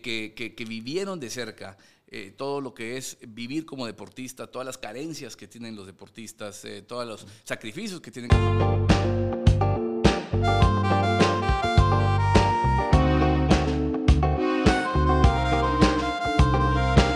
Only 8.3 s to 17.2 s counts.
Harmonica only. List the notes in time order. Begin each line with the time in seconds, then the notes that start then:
Already playing: F4
10.43 F5
10.63 C5
10.83 G4
11.02 F5
11.23 C5
11.41 G4
11.62 F5
11.80 C5
12.00 G4
12.18 A#4
14.67 F#5
14.87 C5
15.06 C5
15.25 F5
15.44 F5
15.63 C5
15.83 C5
16.02 F5
16.20 F5
16.40 C5
16.59 C5
16.77 F5
16.97 F5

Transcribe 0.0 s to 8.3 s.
que, que, que vivieron de cerca eh, todo lo que es vivir como deportista, todas las carencias que tienen los deportistas, eh, todos los sacrificios que tienen